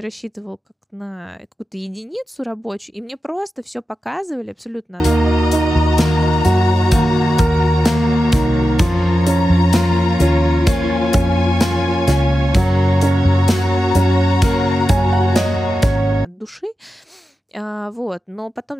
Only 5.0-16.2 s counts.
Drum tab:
HH |xxxxxxxx|xxxxxxxx|xxxxxxxx|
SD |--o---oo|--o---oo|--o---oo|
BD |----oo-o|o---oo--|o---oo-o|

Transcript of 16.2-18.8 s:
от души. А, вот, но потом